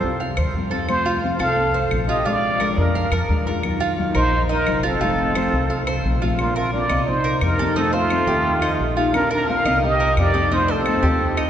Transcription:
Already playing: A4 C5
0.03 C2 G3 C4 F4
0.20 F5, muted nylon-string guitar stroke
0.37 D#2 C5, claves
0.54 F2 F3 G3 C4 F4
0.71 G3 C4 F4 A4
0.88 C3 F3 A3 C4 F4 C5, claves
1.06 F4
1.22 C3 F3 A3 C4 F4
1.39 C2 A3 C4 F4 A4 F5, claves
1.57 muted nylon-string guitar stroke
1.74 C5
1.91 A#1 F3 A3 C4 F4, claves
2.08 F3 A3 C4 F4 G4 D#5
2.25 F3 G#3 D4 F4 D5
2.60 F3 G#3 D4 F4 A#4, claves
2.77 F2 G#3 D4 F4 A#4
2.94 F5, muted nylon-string guitar stroke
3.12 F2 A#4, claves
3.29 D#2 F3 G#3 D4 F4
3.46 G#3 D4 F4 A#4
3.63 D#3 F#3 A#3 F4, claves
3.80 F4
3.97 D#3 F#3 A#3 F4
4.13 A#1 F#3 A#3 D#4 F4 A#4 C5, claves
4.31 muted nylon-string guitar stroke
4.49 D#4 A#4 D#5
4.66 F1 D#3 F#3 A#3 F4, claves
4.83 F#3 A#3 C4 F4 A4
5.01 C3 F3 A3 C4 F4
5.35 C3 F3 A3 C4 F4 C5, claves
5.52 C2 A3 C4 F4
5.70 F5, muted nylon-string guitar stroke
5.87 C2 C5, claves
6.04 A#1 F3 A3 C4 F4
6.22 F3 A3 C4 F4
6.39 D3 A#3 C4 F4, claves
6.55 A3 F4 A#4
6.73 D3 A#3 C4 F4 D5
6.89 C2 A#3 C4 F4 D#5, claves
7.06 D#4 C5, muted nylon-string guitar stroke
7.24 A#4
7.41 F2 D#3 A#3 C4 D#4 G4 A#4, claves
7.59 D#3 A#3 C4 G4 A4
7.75 C3 D#3 A3 C4 D#4 F4 A4
7.93 A3 F4 C5
8.10 C3 D#3 A3 C4 F4, claves
8.27 D#2 A3 C4 F4 G4
8.45 muted nylon-string guitar stroke
8.62 D#4, claves
8.79 A#1 D#3 A#3 D#4 G4
8.96 A#3 D#4 F4 G4
9.13 D3 A#3 C4 D4 F4 A#4, claves
9.31 D4 A#4
9.48 D3 A#3 C4 F4 A#4 F5
9.65 C2 A#3 C4 F4 D#5, claves
9.83 G4 D#5, muted nylon-string guitar stroke
10.00 A#4
10.17 F2 D#3 A#3 C4 G4 D5, claves
10.34 D#3 A#3 C4 G4 A4
10.51 C3 D#3 A3 C4 D#4 F4 C5
10.68 C4 A4 C5
10.86 C3 D#3 A3 C4 F4, claves
11.02 D#2 A3 C4 F4 G4
11.19 muted nylon-string guitar stroke
11.37 D#4, claves

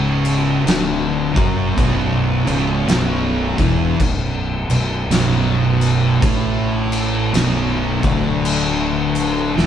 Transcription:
Already playing: C#1 C#2 C#3
0.25 crash
0.66 D1 D2 D3, snare, crash
1.36 F#1 F#2 F#3, kick, crash
1.77 B0 B1 B2, kick, crash
2.46 C#1 C#2 C#3, crash
2.88 B0 B1 B2, snare, crash
3.58 E1 E2 E3, kick, crash
4.00 B0 B1, kick, crash
4.69 B0 B1, crash
5.10 B0 B1 B2, snare, crash
5.81 crash
6.22 A1 A2 A3, kick, crash
6.92 crash
7.33 B0 B1 B2, snare, crash
8.03 D1 D2 D3, kick, crash
8.45 crash
9.15 crash
9.56 E1 E2 E3, snare

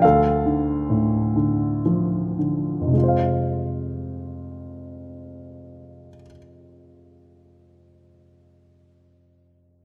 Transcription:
0.02 D2 A4 F5
0.46 D3
0.90 A2
1.36 D3
1.86 F3
2.39 D3
2.81 F2
2.87 C3
2.92 G#3
2.97 F4
3.03 C5
3.08 F5

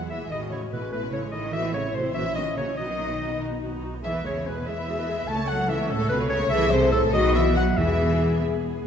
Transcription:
Already playing: E2 F#3 G#4 F#5
0.00 G#3 G#4
0.10 E3 B3 E4 E5
0.21 G#3 G#4
0.30 A1 D#3 A3 E4 F#4 D#5
0.41 G#3 C#4
0.51 C#3 A3 E4 C#5
0.62 G#3 C#4
0.71 B2 A3 E4 B4
0.82 G#3 C#4
0.92 B2 A3 E4 B4
1.03 G#3 C#4
1.12 C#3 A3 E4 C#5
1.23 G#3 C#4
1.32 D#3 A3 E4 D#5
1.43 G#3 C#4
1.53 E3 A3 F#4 E5
1.64 C4 E4
1.74 C#3 A3 F#4 C#5
1.84 C4 E4
1.93 C3 A3 F#4 C5
2.04 C4 E4
2.13 A#1 E3 A#3 C#4 F#4 E5
2.25 C#4 E4
2.35 D#3 A#3 F#4 D#5
2.45 C#4 E4
2.56 C#3 A#3 F#4 C#5
2.66 C#4 E4
2.76 B1 D#3 D#4 F#4 D#5
2.88 B3 D#4
2.99 D#4 F#4
3.10 B3 D#4
3.20 D#4 F#4
3.30 B3 D#4
3.41 D#4 F#4
3.52 B3 D#4
3.62 D#4 F#4
3.71 B3 D#4
3.83 D#4 F#4
3.93 B3 D#4
4.03 E2 E3 G#3 G#4 E5
4.14 B3 B4
4.24 C#3 G#3 G#4 C#5
4.35 B3 B4
4.46 B2 G#3 G#4 B4
4.57 B3 B4
4.67 E3 G#3 E4 G#4 E5
4.78 B3 B4
4.87 G#3 F#4 G#4
4.98 B3 B4
5.07 G#3 G#4
5.19 B3 B4
5.28 C#2 A3 C#4 A4 A5
5.39 A3 C#5
5.48 F#3 C#4 A4 F#5
5.58 A3 C#5
5.69 E3 C#4 A4 E5
5.78 A3 C#5
5.89 A2 C#4 A4
5.99 A3 C#5
6.09 B2 C#4 A4 B4
6.19 A3 C#5
6.29 C#3 C#4 A4 C#5
6.39 A3 C#5
6.50 C2 E3 A3 G#4 A4 E5
6.71 C3 C5
6.92 A2 A4
7.12 B1 D#3 B3 F#4 D#5
7.34 E3 E5
7.54 F#3 F#5
7.77 E2 E3 B3 G#4 E5

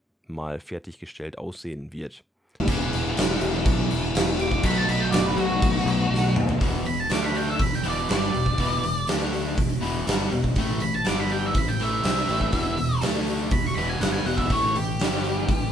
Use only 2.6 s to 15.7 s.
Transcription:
2.67 E1 E3 B3 D4 G#4, kick, crash
2.93 E1, crash
3.17 E1, snare, crash
3.41 E1, crash
3.66 B1, kick, crash
3.91 E1, crash
4.15 E1, snare, crash
4.39 D6, crash
4.51 kick
4.63 B1 B2 F#3 A3 D#4 F#4 B5, kick, crash
4.78 A5
4.88 B1 B5, crash
5.00 G5
5.11 F#1 D5, snare, crash
5.25 B4
5.37 B1 F#4, crash
5.62 B1, kick, crash
5.77 snare
5.86 B1, crash
6.11 B1, snare
6.36 D#2, mid tom
6.49 floor tom
6.60 E1 E2 B2 E3, kick, open hi-hat
6.86 E1 E2 B2 B5, open hi-hat
7.00 A5
7.10 D2 D3 A3 D4 D6, snare, open hi-hat
7.25 B5
7.35 G5, open hi-hat
7.50 E5
7.58 E1 E2 B2 B5, kick, open hi-hat
7.73 G5, snare
7.83 E1 E2 B2 E3, open hi-hat
7.88 D5
8.09 G1 G2 D3 G3 D5, snare, open hi-hat
8.33 E1 E2 B2, open hi-hat
8.46 kick
8.58 E1 E2 B2 E3, kick, open hi-hat
8.83 E1 E2 B2, open hi-hat
9.07 D2 D3 A3 D4, snare, open hi-hat
9.33 open hi-hat
9.56 E1 E2 B2, kick, open hi-hat
9.81 E1 E2 B2 E3, open hi-hat
10.07 G1 G2 D3 G3, snare, open hi-hat
10.32 E1 E2 B2, open hi-hat
10.44 kick
10.56 A1 A2 E3 A3, kick, open hi-hat
10.80 A1 A2 E3 B5, open hi-hat
10.95 A5
11.05 G1 G2 D3 G3 D6, snare, open hi-hat
11.21 B5
11.30 G5, open hi-hat
11.46 E5
11.55 A1 A2 E3 B5, kick, open hi-hat
11.69 G5
11.80 A1 A2 E3 A3 E5, open hi-hat
12.04 C2 C3 G3 C4 E5, snare, open hi-hat
12.29 A1 A2 E3 A3, open hi-hat
12.41 kick
12.52 E1 E2 B2 E3, kick, open hi-hat
12.77 E1 E2 B2, open hi-hat
13.01 D2 D3 A3 D4, snare, open hi-hat
13.27 open hi-hat
13.51 E1 E2 B2 B5, kick, open hi-hat
13.66 C#6, snare
13.75 E1 E2 B2 E3 B5, open hi-hat
13.89 G#5
14.00 G1 G2 D3 G3 F#5, snare, open hi-hat
14.12 G#5
14.24 E1 E2 B2 E3 F#5, open hi-hat
14.37 E5, kick
14.50 A1 A2 E3 A3 C#5, kick, open hi-hat
14.75 A1 A2 E3 G4, open hi-hat
14.99 G1 G2 D3 G3, snare, open hi-hat
15.24 open hi-hat
15.48 A1 A2 E3, kick, open hi-hat

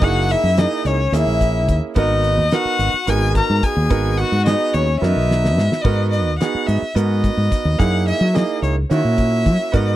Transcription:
0.01 F#1 A#3 D#4 E4 F#4 G#4 F#5, kick, closed hi-hat
0.30 E4 E5, closed hi-hat
0.44 F#2
0.57 A#3 D#4 E4 G#4 D#5, snare, closed hi-hat
0.85 C#2 C#4 C#5, closed hi-hat
1.12 D#2 A#3 C#4 E4 G#4 E5, snare, closed hi-hat
1.17 E4
1.27 A#1
1.41 kick, closed hi-hat
1.69 D#2, kick, closed hi-hat
1.95 G#1 B3 D#4 F#4 A#4 D#5, kick, closed hi-hat
2.24 closed hi-hat
2.38 D#2
2.51 B3 D#4 F#4 A#4 F#5, snare, closed hi-hat
2.65 muted fretless electric bass stroke
2.79 G#1, closed hi-hat
2.94 muted fretless electric bass stroke
3.07 G#1 B3 D#4 F#4 G#4 A#4 G#5, closed hi-hat
3.35 A#4 A#5, kick, closed hi-hat
3.50 G#2
3.63 G#4 G#5, kick, closed hi-hat
3.77 D#2
3.90 G#1 B3 D#4 F#4 A#4, kick, closed hi-hat
4.18 F#4 F#5, closed hi-hat
4.32 G#2
4.45 B3 D#4 F#4 G#4 D#5, snare, closed hi-hat
4.74 D#2 C#4 C#5, closed hi-hat
5.00 F#2 D#3 B3 F#4 A#4 E5, snare
5.06 D#4
5.16 B1
5.31 snare
5.45 snare
5.57 G#2, snare
5.72 snare
5.82 G#2 B3 D#4 F#4 A#4 D#5, kick, crash
6.10 D#5, closed hi-hat
6.27 D#2
6.39 B3 D#4 F#4 G#4 F#5, snare, closed hi-hat
6.55 muted fretless electric bass stroke
6.67 G#2 E5, closed hi-hat
6.82 muted fretless electric bass stroke
6.95 G#2 B3 D#4 F#4 A#4 D#5, closed hi-hat
7.24 kick, closed hi-hat
7.37 G#2
7.52 kick, snare, closed hi-hat
7.65 D#2
7.78 F#2 A#3 D#4 E4 G#4 F#5, kick, closed hi-hat
8.08 E5, closed hi-hat
8.21 F#3
8.34 A#3 D#4 E4 G#4 D#5, snare, closed hi-hat
8.62 C#2 C#5, closed hi-hat
8.89 D#3 A#3 C#4 E4 F#4 E5, closed hi-hat
9.05 A#2
9.18 kick, closed hi-hat
9.46 F#3, kick, closed hi-hat
9.72 G#2 B3 D#4 F#4 A#4 D#5, kick, closed hi-hat

